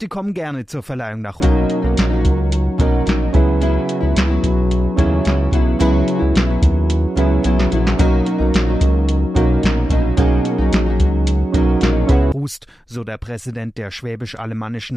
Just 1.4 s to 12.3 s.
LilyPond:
<<
  \new Staff \with { instrumentName = "Synth keys" } { \time 4/4 \key b \major \tempo 4 = 110 <cis' dis' fis' ais'>4. r4 <cis' dis' fis' ais'>4 <cis' e' gis' b'>8~ | <cis' e' gis' b'>4 r4. <cis' e' gis' cis''>4 r8 | <cis' e' gis' b'>4. r4 <cis' e' gis' b'>4 r8 | <cis' dis' fis' ais'>4. r4 <cis' dis' fis' ais'>4 r8 |
<cis' dis' fis' gis'>4. r4 <cis' dis' fis' ais'>4 <cis' e' gis' b'>8 | }
  \new Staff \with { instrumentName = "Nylon-string guitar" } { \time 4/4 \key b \major <b, fis ais dis'>8. <fis ais dis'>8 <fis ais dis'>4~ <fis ais dis'>16 <b, fis ais dis'>8 <b, fis ais dis'>8 <cis fis b e'>8 | <cis fis b e'>8. <fis b e'>8 <fis b e'>4~ <fis b e'>16 <cis fis b e'>8 <cis fis b e'>8 <cis fis b e'>8 | <cis fis b e'>8. <fis b e'>8 <fis b e'>4~ <fis b e'>16 <cis fis b e'>8 <cis fis b e'>8 <cis fis b e'>8 | <b, fis ais dis'>8. <fis ais dis'>8 <fis ais dis'>4~ <fis ais dis'>16 <b, fis ais dis'>8 <b, fis ais dis'>8 <b, fis ais dis'>8 |
<b, fis ais dis'>8. <fis ais dis'>8 <fis ais dis'>4~ <fis ais dis'>16 <b, fis ais dis'>8 <b, fis ais dis'>8 <cis b e' fis'>8 | }
  \new Staff \with { instrumentName = "Analog synth bass" } { \clef bass \time 4/4 \key b \major b,,8 r16 b,,16 ais,,8 cis,4 b,,8 ais,,8 cis,8~ | cis,8 r16 cis,16 cis,8 b,,4 dis,8 cis,8 b,,8 | cis,8 r16 cis,16 b,,8 dis,4 cis,8 b,,8 ais,,8 | b,,8 r16 b,,16 ais,,8 cis,4 b,,8 ais,,8 ais,,8 |
b,,8 r16 b,,16 ais,,8 cis,4 b,,8 ais,,8 cis,8 | }
  \new DrumStaff \with { instrumentName = "Drums" } \drummode { \time 4/4 <hh bd>8 hh8 <hh sn>8 <hh bd>8 hh8 <hh bd>8 <hh sn>8 <hh bd>8 | hh8 hh8 <hh sn>8 <hh bd>8 hh8 <hh bd>8 <hh sn>8 <hh bd>8 | <hh bd>8 hh8 <hh sn>8 <hh bd>8 hh8 hh8 hh16 sn16 hh16 sn16 | <hh bd>8 hh8 <hh sn>8 <hh bd>8 hh8 <hh bd>8 <hh sn>8 <hh bd>8 |
<hh bd>8 hh8 <hh sn>8 <hh bd>8 hh8 <hh bd>8 <hh sn>8 <hh bd>8 | }
>>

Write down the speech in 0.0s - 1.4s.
die kommen gerne zur Verleihung nach